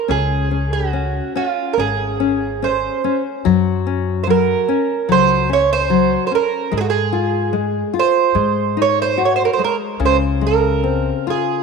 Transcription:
Already playing: twelve-string acoustic guitar A#4
0.08 upright bass C#2, nylon-string guitar C#4, twelve-string acoustic guitar G#4
0.51 nylon-string guitar C#4
0.73 twelve-string acoustic guitar F#4
0.93 nylon-string guitar C#4
1.36 nylon-string guitar C#4, twelve-string acoustic guitar F4
1.73 twelve-string acoustic guitar A#4
1.78 upright bass G#1, nylon-string guitar C#4, twelve-string acoustic guitar G#4
2.20 nylon-string guitar C#4
2.62 nylon-string guitar C#4, twelve-string acoustic guitar C5
3.04 nylon-string guitar C#4
3.45 upright bass F#2, nylon-string guitar F#3
3.87 nylon-string guitar C#4
4.24 nylon-string guitar F#3, twelve-string acoustic guitar C5
4.30 twelve-string acoustic guitar A#4
4.68 nylon-string guitar C#4
5.09 upright bass C#2, nylon-string guitar F#3, twelve-string acoustic guitar C5
5.49 nylon-string guitar C#4
5.53 twelve-string acoustic guitar C#5
5.73 twelve-string acoustic guitar C5
5.90 nylon-string guitar F#3
6.27 twelve-string acoustic guitar C5
6.31 nylon-string guitar C#4, twelve-string acoustic guitar A#4
6.71 upright bass G#2, nylon-string guitar G#3
6.78 twelve-string acoustic guitar F#4 G#4
6.90 twelve-string acoustic guitar G#4
7.13 nylon-string guitar F4
7.53 nylon-string guitar G#3
7.94 nylon-string guitar F4
7.99 twelve-string acoustic guitar C5
8.35 upright bass G#2, nylon-string guitar G#3
8.77 nylon-string guitar D#4
8.82 twelve-string acoustic guitar C#5
9.02 twelve-string acoustic guitar C5
9.18 nylon-string guitar F#4
9.25 twelve-string acoustic guitar C#5
9.36 twelve-string acoustic guitar C5
9.45 twelve-string acoustic guitar A#4
9.53 twelve-string acoustic guitar C5
9.59 nylon-string guitar G#3
9.64 twelve-string acoustic guitar A#4
10.00 upright bass C#2, nylon-string guitar C#3
10.06 twelve-string acoustic guitar C5
10.41 nylon-string guitar G#3
10.47 twelve-string acoustic guitar A#4
10.84 nylon-string guitar C4
11.27 nylon-string guitar F4, twelve-string acoustic guitar G#4

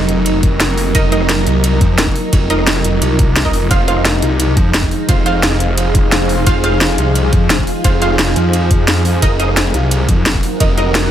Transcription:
Already playing: ambient pad F#3 D#4 A#4, synth stab D#4 A#4 D#5
0.09 detuned saw bass F1, closed hi-hat
0.26 closed hi-hat, ride bell
0.43 kick, closed hi-hat
0.60 snare, closed hi-hat, ride bell
0.78 open hi-hat
0.95 detuned saw bass F1, synth stab D#4 A#4 D#5, ambient pad F4, kick, closed hi-hat, ride bell
1.12 synth stab D#4 A#4 D#5, cross-stick, closed hi-hat
1.21 cross-stick
1.29 snare, closed hi-hat, ride bell
1.46 detuned saw bass C2, closed hi-hat
1.64 closed hi-hat, ride bell
1.81 detuned saw bass F2, kick, closed hi-hat
1.98 detuned saw bass F1, snare, closed hi-hat, ride bell
2.07 kick
2.16 open hi-hat
2.33 detuned saw bass F1, kick, closed hi-hat, ride bell
2.50 synth stab D#4 A#4 D#5, cross-stick, closed hi-hat
2.59 cross-stick
2.67 snare, closed hi-hat, ride bell
2.76 snare
2.84 detuned saw bass F1, closed hi-hat
3.02 detuned saw bass C2, closed hi-hat, ride bell
3.19 kick, closed hi-hat
3.36 snare, closed hi-hat, ride bell
3.45 synth stab D#4 A#4 D#5, kick
3.53 detuned saw bass F1, open hi-hat
3.71 detuned saw bass F1, ambient pad F3 D#4 G#4, synth stab F4 C5 F5, kick, closed hi-hat, ride bell
3.77 ambient pad G#4 F5
3.88 synth stab F4 C5 F5, ambient pad C5, cross-stick, closed hi-hat
3.97 cross-stick
4.05 snare, closed hi-hat, ride bell
4.22 detuned saw bass C2, closed hi-hat
4.40 closed hi-hat, ride bell
4.57 detuned saw bass F2, kick, closed hi-hat
4.74 detuned saw bass F1, snare, closed hi-hat, ride bell
4.83 kick
4.91 open hi-hat
5.09 detuned saw bass F1, synth stab F4 C5 F5, kick, closed hi-hat, ride bell
5.26 synth stab F4 C5 F5, cross-stick, closed hi-hat
5.43 snare, closed hi-hat, ride bell
5.52 snare
5.60 detuned saw bass F1, closed hi-hat
5.77 closed hi-hat, ride bell
5.95 kick, closed hi-hat
6.12 snare, closed hi-hat, ride bell
6.29 open hi-hat
6.46 detuned saw bass F1, ambient pad F4, synth stab F4 C5 F5, kick, closed hi-hat, ride bell
6.64 synth stab F4 C5 F5, cross-stick, closed hi-hat
6.72 cross-stick
6.81 snare, closed hi-hat, ride bell
6.98 detuned saw bass C2, closed hi-hat
7.15 closed hi-hat, ride bell
7.33 detuned saw bass F2, kick, closed hi-hat
7.50 detuned saw bass F1, snare, closed hi-hat, ride bell
7.59 kick
7.67 open hi-hat
7.84 detuned saw bass F1, synth stab F4 C5 F5, kick, closed hi-hat, ride bell
8.02 synth stab F4 C5 F5, cross-stick, closed hi-hat
8.10 cross-stick
8.19 snare, closed hi-hat, ride bell
8.28 snare
8.36 detuned saw bass F2, closed hi-hat
8.53 closed hi-hat, ride bell
8.71 kick, closed hi-hat
8.88 snare, closed hi-hat, ride bell
9.05 open hi-hat
9.22 detuned saw bass F1, ambient pad F#3 D#4 A#4, synth stab D#4 A#4 D#5, kick, closed hi-hat, ride bell
9.28 ambient pad A#4
9.37 synth stab D#4 A#4 D#5, ambient pad F#4 F#5, cross-stick, closed hi-hat
9.48 cross-stick
9.57 snare, closed hi-hat, ride bell
9.74 detuned saw bass C2, closed hi-hat
9.91 closed hi-hat, ride bell
10.09 detuned saw bass F2, kick, closed hi-hat
10.26 detuned saw bass F1, snare, closed hi-hat, ride bell
10.34 kick
10.43 open hi-hat
10.60 detuned saw bass F1, synth stab D#4 A#4 D#5, kick, closed hi-hat, ride bell
10.78 synth stab D#4 A#4 D#5, cross-stick, closed hi-hat
10.95 snare, closed hi-hat, ride bell
11.03 snare

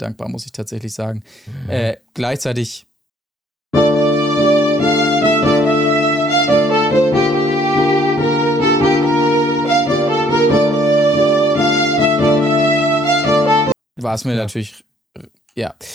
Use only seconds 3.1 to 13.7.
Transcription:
3.73 grand piano D3 A3 F4 A4, violin section D5
3.97 violin section D5
4.37 grand piano D3 A3 F4 G4
4.79 grand piano D3 A3 F4 A4, violin section F5
5.22 grand piano D3 A3 F4 A4, violin section E5
5.42 grand piano D3 A3 F4 A4, violin section D5
5.66 violin section E5
6.29 violin section F5
6.48 grand piano D3 A3 F4 A4, violin section D5
6.71 violin section A4
6.90 grand piano D3 A3 F4 A4, violin section C5
7.11 grand piano D3 A#3 F4 G4, violin section G4
7.35 violin section G4
7.75 grand piano D3 A#3 F4 A#4
8.17 grand piano D3 A#3 F4 A#4, violin section A#4
8.60 grand piano D3 A#3 F4 G4, violin section A4
8.81 grand piano D3 A#3 F4 A#4, violin section G4
9.04 violin section A#4
9.67 violin section F5
9.86 grand piano D3 A#3 F4 G4, violin section D5
10.09 violin section A4
10.29 grand piano D3 A#3 F4 G4, violin section A#4
10.49 grand piano D3 A3 F4 A4, violin section D5
10.73 violin section D5
11.13 grand piano D3 A3 F4 G4
11.55 grand piano D3 A3 F4 A4, violin section F5
11.98 grand piano D3 A3 F4 A4, violin section E5
12.19 grand piano D3 A3 F4 A4, violin section D5
12.42 violin section E5
13.05 violin section F5
13.24 grand piano D3 A3 F4 A4, violin section D5
13.47 violin section A4
13.67 grand piano D3 A3, violin section C5

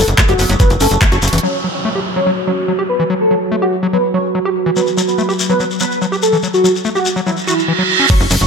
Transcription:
Already playing: synth drone F#3
0.08 analog synth bass F#1, closed hi-hat, shekere
0.18 acid bass A3, kick, clap, closed hi-hat, shekere
0.28 analog synth bass F#1, analog synth lead F#4, acid bass G4, closed hi-hat, shekere
0.39 analog synth bass F#1, synth arpeggio sound B3, open hi-hat, shekere
0.49 analog synth bass F#1, acid bass F#3, synth arpeggio sound B3, closed hi-hat, shekere
0.60 acid bass F#3, synth arpeggio sound B3, analog synth lead B4, kick, closed hi-hat, shekere
0.70 analog synth bass F#1, closed hi-hat, shekere
0.80 analog synth bass F#1, acid bass C#4, analog synth lead A4, open hi-hat, shekere
0.91 analog synth bass F#1, closed hi-hat, shekere
1.01 acid bass A3, kick, clap, closed hi-hat, shekere
1.12 analog synth bass F#1, acid bass F#4, closed hi-hat, shekere
1.22 analog synth bass F#1, closed hi-hat, shekere
1.28 closed hi-hat
1.33 analog synth bass F#1, acid bass E3, closed hi-hat, shekere
1.38 closed hi-hat
1.43 synth drone F#3, acid bass F#3, analog synth lead C#5, downlifter
1.64 acid bass F#3
1.75 analog synth lead C#5
1.85 acid bass A3
1.95 acid bass G4
2.16 acid bass F#3, analog synth lead C#5
2.27 acid bass F#3
2.47 acid bass F#3, analog synth lead C#5
2.68 acid bass F#3
2.79 acid bass G4
2.89 analog synth lead B4
2.99 acid bass E3
3.10 acid bass F#3
3.20 analog synth lead A4
3.31 acid bass F#3
3.52 acid bass A3
3.62 analog synth lead F#4, acid bass G4
3.83 acid bass F#3
3.93 acid bass F#3, analog synth lead B4
4.14 acid bass F#3, analog synth lead C#5
4.35 acid bass F#3
4.45 acid bass G4
4.66 acid bass E3
4.76 acid bass F#3, analog synth lead B4, shekere
4.87 shekere
4.97 acid bass F#3, shekere
5.08 analog synth lead B4, shekere
5.18 acid bass A3, shekere
5.29 acid bass G4, shekere
5.39 shekere
5.49 acid bass F#3, analog synth lead B4, shekere
5.60 acid bass F#3, shekere
5.71 shekere
5.80 acid bass F#3, analog synth lead B4, shekere
5.91 shekere
6.02 acid bass F#3, shekere
6.12 acid bass G4, shekere
6.22 analog synth lead A4, shekere
6.32 acid bass E3, shekere
6.43 acid bass F#3, shekere
6.54 analog synth lead F#4, shekere
6.64 acid bass F#3, shekere
6.75 shekere
6.84 acid bass A3, shekere
6.95 analog synth lead F#4, acid bass G4, shekere
7.05 shekere
7.16 acid bass F#3, shekere
7.27 acid bass F#3, analog synth lead E4, reverse cymbal, shekere
7.37 shekere
7.47 analog synth lead E4, acid bass F#4, shekere
7.59 shekere
7.68 acid bass E3
7.79 acid bass F#3
8.00 acid bass C#4
8.09 synth drone F#3, acid bass F#3, analog synth lead C#6, kick, closed hi-hat, crash, shekere
8.20 analog synth bass F#1, closed hi-hat, shekere
8.30 analog synth bass F#1, acid bass F#3, open hi-hat, shekere
8.41 analog synth bass F#1, analog synth lead C#6, closed hi-hat, shekere

